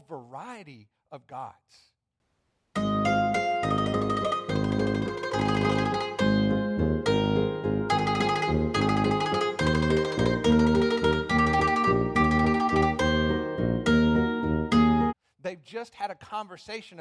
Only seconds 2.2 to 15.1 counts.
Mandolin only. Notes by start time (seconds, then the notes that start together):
2.76 D#5
3.05 F5
3.34 F5
3.63 D#5
3.70 D#5
3.78 D#5
3.86 D#5
3.94 D#5
4.01 D#5
4.10 D#5
4.17 D#5
4.24 D#5
4.32 D#5
4.49 C5
4.55 C5
4.64 C5
4.72 C5
4.79 C5
4.87 C5
4.95 C5
5.02 C5
5.08 C5
5.17 C5
5.23 C5
5.31 G#4 C5
5.39 G#4 C5
5.45 G#4 C5
5.55 G#4 C5
5.61 G#4 C5
5.69 G#4 C5
5.75 G#4 C5
5.85 G#4
5.94 G#4
6.00 G#4
6.19 C5
7.06 A#4
7.90 G#4
7.99 G#4
8.07 G#4
8.15 G#4
8.20 G#4
8.29 G#4
8.36 G#4
8.42 G#4
8.74 G#4
8.81 G#4
8.89 G#4
8.97 G#4
9.04 G#4
9.11 G#4
9.20 G#4
9.26 G#4
9.34 G#4
9.41 G#4
9.59 C5
9.67 C5
9.75 C5
9.82 C5
9.90 C5
9.97 C5
10.05 C5
10.12 C5
10.19 C5
10.26 C5
10.44 A#4
10.52 A#4
10.59 A#4
10.67 A#4
10.75 A#4
10.82 A#4
10.90 A#4
10.97 A#4
11.04 A#4
11.13 A#4
11.29 G4
11.38 G4
11.47 G4
11.53 G4
11.61 G4
11.67 G4
11.76 G4
11.84 G4
12.16 G4
12.31 G4
12.39 G4
12.46 G4
12.54 G4
12.60 G4
12.69 G4
12.76 G4
12.82 G4
12.99 C5
13.86 A#4
14.72 G#4